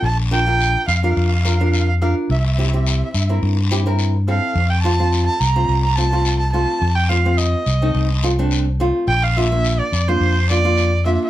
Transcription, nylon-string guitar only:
X:1
M:4/4
L:1/16
Q:"Swing 16ths" 1/4=106
K:F
V:1 name="Nylon-string guitar"
z2 [DFB] [DFB]2 z2 [DFB]2 z [DFB] [DFB]2 z [DFB]2 | z2 [CEG] [CEG]2 z2 [CEB]2 z [CEG] [CEB]2 z [CEA]2 | z2 [A,CF] [A,CF]2 z2 [A,CF]2 z [A,CF] [A,CF]2 z [A,CF]2 | z2 [A,CF] [A,CF]2 z2 [A,C_E]2 z [A,CF] [A,CD]2 z [A,CF]2 |
z2 [B,DF] [B,DF]2 z2 [B,DF]2 z [B,DF] [B,DF]2 z [B,DF]2 |]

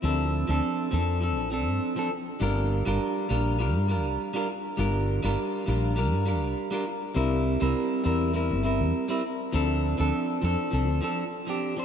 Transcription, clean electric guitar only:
X:1
M:4/4
L:1/16
Q:1/4=101
K:Gdor
V:1 name="Clean electric guitar"
[F,CDA]3 [F,CDA]3 [F,CDA]2 [F,CDA]2 [F,CDA]3 [F,CDA] z2 | [G,DFB]3 [G,DFB]3 [G,DFB]2 [G,DFB]2 [G,DFB]3 [G,DFB] z2 | [G,DFB]3 [G,DFB]3 [G,DFB]2 [G,DFB]2 [G,DFB]3 [G,DFB] z2 | [G,CEB]3 [G,CEB]3 [G,CEB]2 [G,CEB]2 [G,CEB]3 [G,CEB] z2 |
[F,CDA]3 [F,CDA]3 [F,CDA]2 [F,CDA]2 [F,CDA] z2 [F,CDG]2 [F,CDc] |]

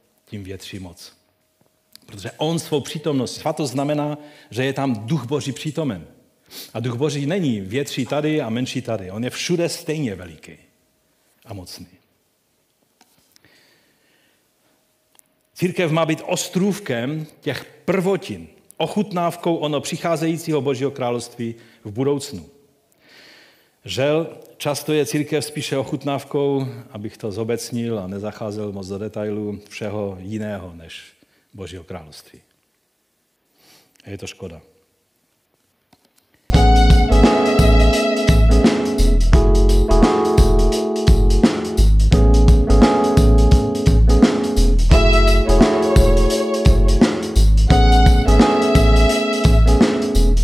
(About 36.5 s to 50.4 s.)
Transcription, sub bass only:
X:1
M:4/4
L:1/16
Q:"Swing 16ths" 1/4=86
K:A
V:1 name="Sub bass" clef=bass
A,,,3 G,,, z2 A,,,2 z2 A,,,2 z2 E,,,2 | F,,,3 E,,, z2 E,,,2 z2 F,,,2 z2 G,,,2 | A,,,3 G,,, z2 A,,,2 z2 A,,,2 z2 E,,,2 | F,,,3 E,,, z2 E,,,2 z2 F,,,2 z2 G,,,2 |
A,,,3 G,,, z2 A,,,2 z2 A,,,2 z2 E,,,2 |]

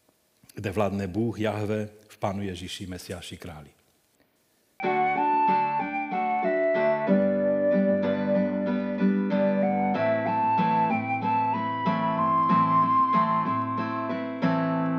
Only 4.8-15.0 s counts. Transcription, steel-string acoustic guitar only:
X:1
M:4/4
L:1/8
Q:"Swing 16ths" 1/4=94
K:Ador
V:1 name="Steel-string acoustic guitar"
[D,A,DFA] [DFA] [D,A,DFA] [DA] [A,DFA] [DFA] [D,A,DFA] [G,,D,G,B,DB]- | [G,,D,G,B,DB] [G,B,DB] [G,,D,G,B,DB] [G,B,DB] [G,B,DB] [G,B,DB] [G,,D,G,B,DB]2 | [A,,E,A,CEB] [A,CEB] [A,,E,A,CEB] [A,CEB] [A,CEB] [A,CEB] [A,,E,A,CE]2 | [A,,E,A,CE] [A,CE] [A,,E,A,CE] [A,CE] [A,CE] [A,CEB] [A,,E,A,CEB]2 |]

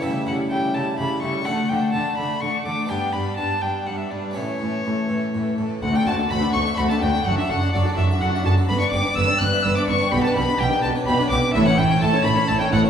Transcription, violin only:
X:1
M:3/4
L:1/16
Q:1/4=126
K:D
V:1 name="Violin"
e2 f2 g2 a2 b2 c'2 | f2 g2 a2 b2 c'2 d'2 | g2 b2 a2 g2 f e d2 | c8- c2 z2 |
f g a2 b2 c'2 b a g2 | f e f2 d2 e2 f2 a2 | b c' d'2 e'2 f'2 e' d' c'2 | b a b2 g2 a2 b2 d'2 |
e f g2 a2 b2 a g f2 |]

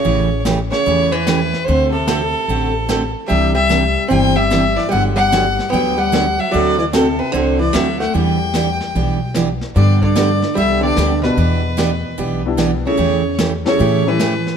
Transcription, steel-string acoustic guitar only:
X:1
M:4/4
L:1/8
Q:"Swing" 1/4=148
K:G
V:1 name="Steel-string acoustic guitar"
[^C,E,A,^CG] z [C,E,A,CG] z [C,E,A,CG] z [C,E,A,CG] z | [D,A,CFA] z [D,A,CFA] z [D,A,CFA] z [D,A,CFA] z | [C,E,DG] z [C,E,DG] z [C,E,DG] z [C,E,DG] z | [D,F,B,DG] z [D,F,B,DG] z [D,F,B,DG] z [D,F,B,DG] z |
[D,A,CFA] z [D,A,CFA] z [D,A,CFA] z [D,A,CFA] z | [E,B,DG] z [E,B,DG] z [E,B,DG] z [E,B,DG] z | [D,G,B,DG] z [D,G,B,DG] z [D,G,B,DG] z [D,G,B,DG] z | [E,B,DG] z [E,B,DG] z [E,B,DG] z [E,B,DG] z |
[E,A,^CG] z [E,A,CG] z [E,A,CG] z [E,A,CG] z |]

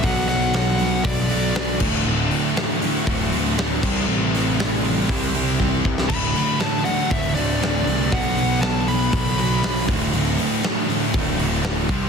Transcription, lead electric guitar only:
X:1
M:4/4
L:1/8
Q:1/4=119
K:Dmix
V:1 name="Lead electric guitar"
f f3 d3 z | z8 | z8 | b2 a f e d3 |
f2 a b4 z | z8 |]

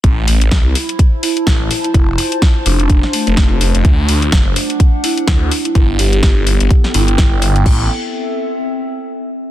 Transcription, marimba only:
X:1
M:4/4
L:1/16
Q:"Swing 16ths" 1/4=126
K:Am
V:1 name="Marimba"
z8 z2 E2 z3 E | E z4 z D D z2 A, A,4- A, | z8 z2 E2 z3 E | z2 G G z6 E6 |
z16 |]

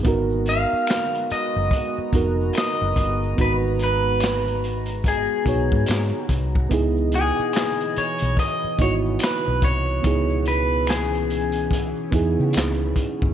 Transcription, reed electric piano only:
X:1
M:4/4
L:1/16
Q:"Swing 16ths" 1/4=72
K:Ab
V:1 name="Reed electric piano"
[_CE_GB]6 z4 [CEGB]4- [CEGB] z | [_CE_G_c]6 z4 [CEGd]4- [CEGd] z | [_CE_FA]6 z4 [CEF_G]4- [CEFG] z | [_CE_FA]6 z4 [CEFA]4- [CEFA] z |]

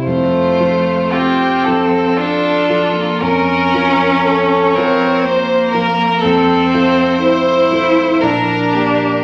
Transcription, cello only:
X:1
M:3/4
L:1/16
Q:1/4=58
K:F
V:1 name="Cello"
A,4 C4 D3 B, | _D6 C2 B,4 | C4 E4 D4 |]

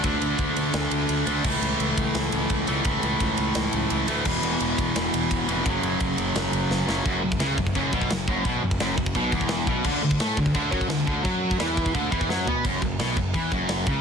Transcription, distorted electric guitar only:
X:1
M:4/4
L:1/8
Q:1/4=172
K:F#m
V:1 name="Distorted electric guitar" clef=bass
[D,A,D]6- [D,A,D] [D,A,D] | [A,,E,A,]6- [A,,E,A,] [A,,E,A,] | [A,,E,A,]6- [A,,E,A,] [A,,E,A,] | [E,,B,,E,]6- [E,,B,,E,] [E,,B,,E,] |
[F,,C,F,]6- [F,,C,F,] [F,,C,F,] | F,, F,, C, F,, F,, B,, F,, F,, | B,, F,, F,, F,, B,, E,,2 B,, | D, D, A, D, D, F, D, D, |
F,2 E,2 D, E, F, B, | F,, F,, B,, F,, E, F,,2 C, |]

